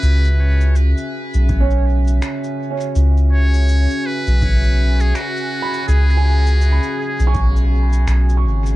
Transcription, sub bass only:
X:1
M:4/4
L:1/16
Q:"Swing 16ths" 1/4=82
K:E
V:1 name="Sub bass" clef=bass
C,,4- C,, z2 B,,,4- B,,, z4 | C,,4- C,, z2 B,,,4- B,,, z4 | C,,4- C,, z2 B,,,4- B,,, B,,,2 G,,,2 |]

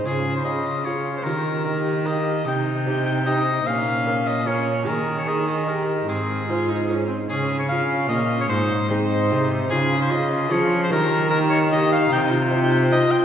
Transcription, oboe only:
X:1
M:3/4
L:1/16
Q:1/4=150
K:Dblyd
V:1 name="Oboe"
A3 c e4 d3 c | B4 B4 e4 | g6 g2 e4 | f6 e2 d2 z2 |
B3 d e4 B4 | A8 z4 | A3 d f4 e3 d | c4 c6 z2 |
A3 c e4 d3 c | B4 B2 d2 e2 f2 | g6 g2 e2 g2 |]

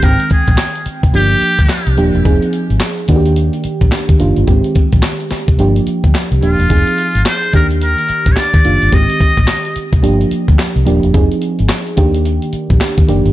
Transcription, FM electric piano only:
X:1
M:4/4
L:1/8
Q:"Swing 16ths" 1/4=108
K:Eb
V:1 name="FM electric piano"
[E,A,Cg]3 z [F,B,DG]2 z [F,B,DG] | [F,CEA]3 [E,B,D_G=G]3 z [E,B,DF] | [E,A,CG]3 z [F,B,DG]2 z [F,B,DG] | [F,CEA]3 [E,B,DG]3 z [E,B,DF] |
[E,A,CG]3 z [F,B,DG]2 z [F,B,DG] | [F,CEA]3 [E,B,DG]3 z [E,B,DG] |]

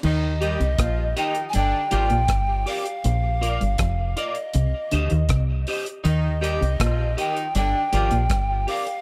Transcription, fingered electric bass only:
X:1
M:4/4
L:1/16
Q:1/4=80
K:Eb
V:1 name="Fingered electric bass" clef=bass
E,,3 C,, B,,,2 z2 G,,, z A,,, B,,, G,,,2 z2 | B,,,3 G,,, F,,,2 z2 C,, z D,, E,, C,,2 z2 | E,,3 C,, B,,,2 z2 G,,, z A,,, B,,, G,,,2 z2 |]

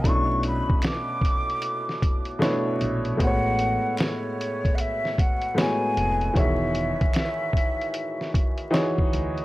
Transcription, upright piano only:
X:1
M:4/4
L:1/8
Q:"Swing 16ths" 1/4=76
K:E
V:1 name="Upright piano"
[B,,A,C=DE]3 z3 [B,,A,DEc]2 | [A,,G,B,F=c^c]3 z3 [A,,G,B,Fc]2 | [D,E,FGc]3 z3 [E,DFGc]2 |]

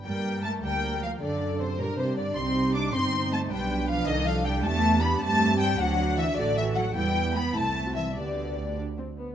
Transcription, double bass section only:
X:1
M:6/8
L:1/8
Q:3/8=103
K:Gm
V:1 name="Double bass section" clef=bass
G,,3 D,,3 | ^F,,3 G,,3 | C,,3 G,,,3 | =B,,,3 C,,3 |
[K:Dmix] E,,3 G,,3 | D,,3 A,,,3 | E,,3 C,,3 | D,,4- D,, z |]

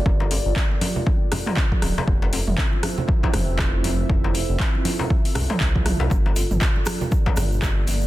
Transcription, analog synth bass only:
X:1
M:4/4
L:1/16
Q:"Swing 16ths" 1/4=119
K:Gdor
V:1 name="Analog synth bass" clef=bass
G,,,2 z G,,, z8 z2 D,,, z | F,,,2 z F,,, z6 F,,,4- F,,, z | F,,,2 z F,,, z6 C,, z C,,2 z C,, | G,,,2 z G,,, z6 G,,,4- G,,, z |]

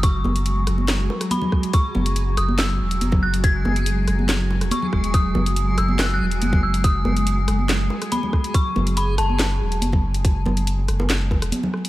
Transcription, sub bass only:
X:1
M:4/4
L:1/16
Q:1/4=141
K:F#dor
V:1 name="Sub bass" clef=bass
F,,,2 F,,,4 F,,,4 z6 | z2 F,,,4 F,,,4 E,,,2 F,,,4- | F,,,2 F,,,4 F,,,4- F,,, E,,, z2 E,,,2- | E,,,2 F,,,4 F,,,4 E,,,2 F,,,4- |
F,,,2 F,,,4 F,,,4 z6 | z2 F,,,4 F,,,4 E,,,2 F,,,4- | F,,,2 F,,,4 F,,,4- F,,, E,,, z4 |]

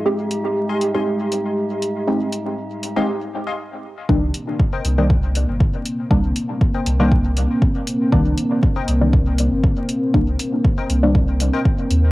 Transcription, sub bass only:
X:1
M:4/4
L:1/16
Q:1/4=119
K:Cm
V:1 name="Sub bass" clef=bass
z16 | z16 | C,,2 z4 C,,4- C,, G,,,2 z3 | C,,2 z4 C,,4- C,, z4 z |
C,,2 z4 C,,4- C,, G,,,2 z3 | C,,2 z4 C,,4- C,, z3 E,,2 |]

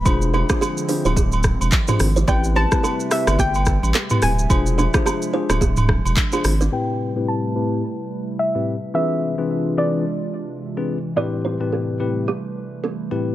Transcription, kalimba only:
X:1
M:4/4
L:1/16
Q:"Swing 16ths" 1/4=108
K:Am
V:1 name="Kalimba"
z2 [DB] [B,G] [B,^G] z [DB] [Ec] [B,G]2 z3 [DB] z [Ec] | [Gd] z [Ec] z [CA]2 z2 [B,G]2 z2 [CA]2 z2 | z2 [DB] [B,G] [B,^G] z [Ec] [DB] [B,G]2 z3 [B,G] z [DB] | z16 |
z16 | [Gd] z [Ec] z [CA]2 z2 [B,G]2 z2 [CA]2 z2 |]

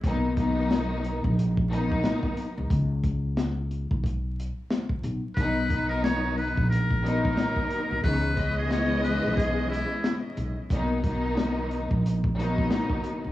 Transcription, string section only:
X:1
M:4/4
L:1/8
Q:"Swing 16ths" 1/4=90
K:B
V:1 name="String section"
[D,F,A,B,D] [D,F,A,B,D]3 z [D,F,A,B,D]3 | z8 | [D,F,B,D] [D,F,B,D]3 z [D,F,A,B,D]3 | [E,G,B,CD] [E,G,B,Cd]6 z |
[D,F,A,B,D] [D,F,A,B,D]3 z [D,F,A,B,D]3 |]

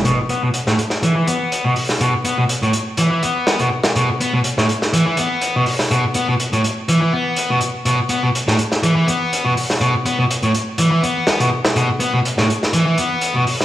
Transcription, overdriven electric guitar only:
X:1
M:4/4
L:1/16
Q:"Swing 16ths" 1/4=123
K:Alyd
V:1 name="Overdriven electric guitar" clef=bass
B,, z B, B,, z A,, z2 E, E, B,3 B,, z2 | B,, z B, B,, z A,, z2 E, E, B,3 B,, z2 | B,, z B, B,, z A,, z2 E, E, B,3 B,, z2 | B,, z B, B,, z A,, z2 E, E, B,3 B,, z2 |
B,, z B, B,, z A,, z2 E, E, B,3 B,, z2 | B,, z B, B,, z A,, z2 E, E, B,3 B,, z2 | B,, z B, B,, z A,, z2 E, E, B,3 B,, z2 |]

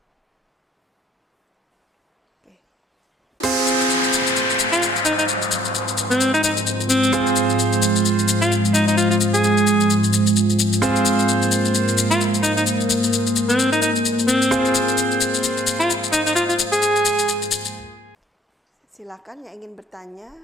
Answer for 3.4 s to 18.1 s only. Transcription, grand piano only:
X:1
M:4/4
L:1/8
Q:"Swing 16ths" 1/4=130
K:Fm
V:1 name="Grand piano"
[CFAc]8- | [CFAc]8 | [CFAc]8- | [CFAc]8 |
[CFAc]8- | [CFAc]8 | [CFAc]8- | [CFAc]6 z2 |]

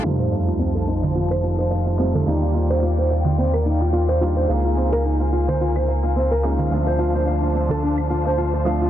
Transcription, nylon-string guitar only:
X:1
M:4/4
L:1/16
Q:"Swing 16ths" 1/4=108
K:Fmix
V:1 name="Nylon-string guitar"
F c f F C A E F F c F c f F C A | E F F c F c f F C B E F F c F c | f F C B E F F c F c f F C B E F | F c F c f F C A D F F c F c f F |]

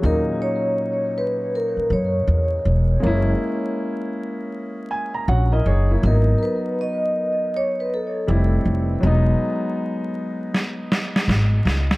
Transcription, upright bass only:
X:1
M:4/4
L:1/8
Q:"Swing 16ths" 1/4=80
K:D#phr
V:1 name="Upright bass" clef=bass
D,, z4 F,, E,, E,,, | F,,, z4 z A,,, F,,, | G,,, z4 z =F,,, F,,, | E,,, z4 z G,,, C,, |]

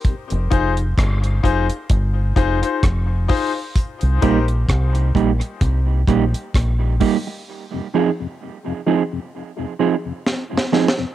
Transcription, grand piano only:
X:1
M:4/4
L:1/16
Q:"Swing 16ths" 1/4=65
K:Fdor
V:1 name="Grand piano"
z2 [EFAc] z3 [EFAc] z3 [EFAc] [EFAc] z2 [EFAc] [Ac] | z2 [EGBc] z12 z | z16 |]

